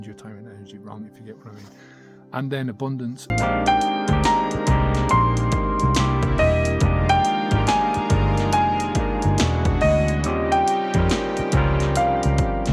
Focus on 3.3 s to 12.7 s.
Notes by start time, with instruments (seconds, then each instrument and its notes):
Already playing: fingered electric bass A1, tine electric piano A#3 C4 D4 D#4 F4, grand piano F5
3.38 fingered electric bass A#1, analog synth pad D#3 G#3 A#3, tine electric piano G#3 C4 D4 D#4, closed hi-hat
3.43 tine electric piano G4
3.66 grand piano G5, closed hi-hat
3.81 closed hi-hat
4.08 fingered electric bass D2, tine electric piano G#3 C4 D4 D#4, kick, closed hi-hat
4.13 tine electric piano G4
4.24 grand piano A#5, snare, closed hi-hat
4.51 muted fingered electric bass stroke, closed hi-hat
4.66 fingered electric bass C2, tine electric piano G#3 C4 D4 D#4, kick, closed hi-hat
4.71 tine electric piano G4
4.95 snare, closed hi-hat
5.09 fingered electric bass A#1, grand piano C6, closed hi-hat
5.37 closed hi-hat
5.52 kick, closed hi-hat
5.80 fingered electric bass C2, closed hi-hat
5.95 fingered electric bass C2, analog synth pad C3 G3 E4, tine electric piano G3 A#3 D4 E4, snare, closed hi-hat
6.00 tine electric piano G4
6.23 kick, closed hi-hat
6.38 fingered electric bass E1, grand piano D#5, open hi-hat
6.65 closed hi-hat
6.80 fingered electric bass F1, analog synth pad D#3 F3 G#3 F4 A#4, tine electric piano G#3 A#3 D4 D#4, kick, closed hi-hat
6.85 tine electric piano G4
7.09 grand piano G5, closed hi-hat
7.25 closed hi-hat
7.51 fingered electric bass G#1, tine electric piano G#3 A#3 D4 D#4, kick, closed hi-hat
7.56 tine electric piano G4
7.67 grand piano G#5, snare, closed hi-hat
7.94 muted fingered electric bass stroke, closed hi-hat
8.09 fingered electric bass G1, tine electric piano G#3 A#3 D4 D#4, kick, closed hi-hat
8.14 tine electric piano G#4
8.38 snare, closed hi-hat
8.53 fingered electric bass F1, grand piano G#5, closed hi-hat
8.80 closed hi-hat
8.95 tine electric piano G#3 A#3 D4 D#4, kick, closed hi-hat
9.00 tine electric piano A#4
9.22 fingered electric bass G1, closed hi-hat
9.38 fingered electric bass E1, analog synth pad D3 E3 F#4, tine electric piano G#3 B3 C#4 D4, snare, closed hi-hat
9.43 tine electric piano F#4
9.65 kick, closed hi-hat
9.81 fingered electric bass D2, grand piano D#5, open hi-hat
10.08 closed hi-hat
10.23 fingered electric bass D#2, analog synth pad C#3 D#4 G4, tine electric piano G3 C4 C#4 F4, closed hi-hat
10.28 tine electric piano G4
10.52 grand piano G5, closed hi-hat
10.68 closed hi-hat
10.94 fingered electric bass F2, tine electric piano G3 C4 C#4 F4, kick, closed hi-hat
10.99 tine electric piano A#4
11.10 snare, closed hi-hat
11.37 muted fingered electric bass stroke, closed hi-hat
11.52 fingered electric bass C#2, tine electric piano F3 C4 C#4, kick, closed hi-hat
11.56 tine electric piano G3 F4 A#4
11.80 snare, closed hi-hat
11.95 fingered electric bass C2, grand piano F5, closed hi-hat
12.23 fingered electric bass C#2, closed hi-hat
12.38 kick, closed hi-hat
12.66 fingered electric bass C#2, snare, closed hi-hat